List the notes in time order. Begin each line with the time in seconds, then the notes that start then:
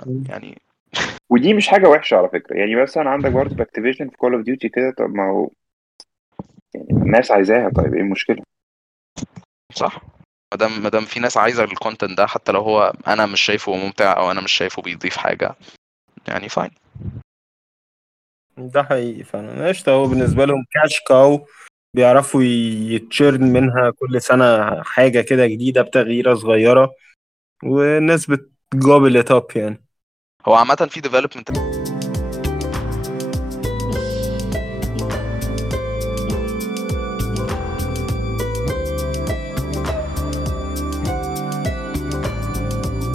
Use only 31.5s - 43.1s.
Already playing: D2 C3 D3 G3 C4 D4 E4 G4
31.52 D3 C4 D4 E4, kick, closed hi-hat
31.56 G4 A4 C5, shaker
31.73 shaker
31.86 shaker
32.02 closed hi-hat, shaker
32.14 kick, closed hi-hat, shaker
32.33 shaker
32.44 D2 G4, shaker
32.58 D3 D4 E4, closed hi-hat
32.62 G4 C5, shaker
32.74 A1, kick, clap, closed hi-hat, shaker
32.92 shaker
33.04 shaker
33.20 closed hi-hat, shaker
33.33 kick, closed hi-hat, shaker
33.51 shaker
33.63 A1 B4, shaker
33.80 closed hi-hat, shaker
33.89 A3 E4 G4 D6, kick, closed hi-hat, crash
33.93 A4 C5, shaker
34.10 shaker
34.23 shaker
34.40 closed hi-hat, shaker
34.52 E5, kick, closed hi-hat, shaker
34.82 A1, shaker
34.95 A3 E4 G4, closed hi-hat
35.00 A4 C5, shaker
35.11 D5, kick, clap, closed hi-hat, shaker
35.41 A1, shaker
35.58 closed hi-hat, shaker
35.71 C5, kick, closed hi-hat, shaker
36.01 shaker
36.17 closed hi-hat, shaker
36.27 A3 E4 G4 F#5, kick, closed hi-hat, shaker
36.32 A4 B4 C5
36.48 shaker
36.61 shaker
36.77 closed hi-hat, shaker
36.89 kick, closed hi-hat, shaker
37.19 A1, shaker
37.33 A3 E4 G4, closed hi-hat, shaker
37.38 B4 C5
37.49 E1 G4, kick, clap, closed hi-hat, shaker
37.78 E1, shaker
37.96 closed hi-hat, shaker
38.08 A1, kick, closed hi-hat, shaker
38.39 B4, shaker
38.55 closed hi-hat, shaker
38.65 D2 D3 C4 D4 E4, kick, closed hi-hat, shaker
38.69 G4 C5
38.86 shaker
38.98 shaker
39.14 closed hi-hat, shaker
39.27 E5, kick, closed hi-hat, shaker
39.57 D2, shaker
39.71 D3 D4 E4, closed hi-hat, shaker
39.75 G4 C5
39.86 D5, kick, clap, closed hi-hat, shaker
40.16 D2, shaker
40.33 closed hi-hat, shaker
40.46 kick, closed hi-hat, shaker
40.77 shaker
40.93 closed hi-hat, shaker
41.02 D3 D4 E4 F#5, kick, closed hi-hat, shaker
41.07 G4 C5 F#5
41.23 shaker
41.36 shaker
41.52 closed hi-hat, shaker
41.65 E5, kick, closed hi-hat, shaker
41.94 D2, shaker
42.08 D3 D4 E4, closed hi-hat
42.12 G4 C5, shaker
42.24 A1 D5, kick, clap, closed hi-hat, shaker
42.42 shaker
42.53 A1, shaker
42.71 closed hi-hat, shaker
42.84 A1, kick, closed hi-hat, shaker
43.01 shaker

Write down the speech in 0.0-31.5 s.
يعني ودي مش حاجة وحشة على فكرة. يعني مثلا عندك برضه في Activision في Call of Duty كده طب ما هو يعني الناس عايزاها طيب إيه المشكلة؟ صح. ما دام ما دام في ناس عايزة ال content ده حتى لو هو أنا مش شايفه ممتع أو أنا مش شايفه بيضيف حاجة يعني fine ده حقيقي فعلا. قشطة. هو بالنسبة لهم cash cow بيعرفوا ي churn منها كل سنة حاجة كده جديدة بتغييرة صغيرة والناس بت gobble it up يعني. هو عامة في development